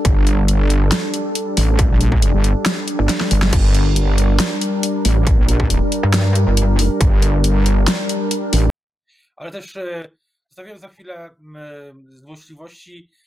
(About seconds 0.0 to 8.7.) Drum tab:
CC |----------------|----------------|x---------------|----------------|
HH |x-x-x-x-x-x-x-o-|x-x-x-x-x-x-x-o-|x-x-x-x-x-x-x-o-|x-x-x-x-x-x-x-o-|
SD |--------o-------|--------o---oo-o|--------o-------|--------o-------|
BD |o---------------|o--o------------|o---------------|o--o------------|

CC |----------------|
HH |x-x-x-x-x-x-x-o-|
SD |--------o-------|
BD |o---------------|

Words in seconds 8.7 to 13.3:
Ale też e, zostawiam za chwilę złośliwości.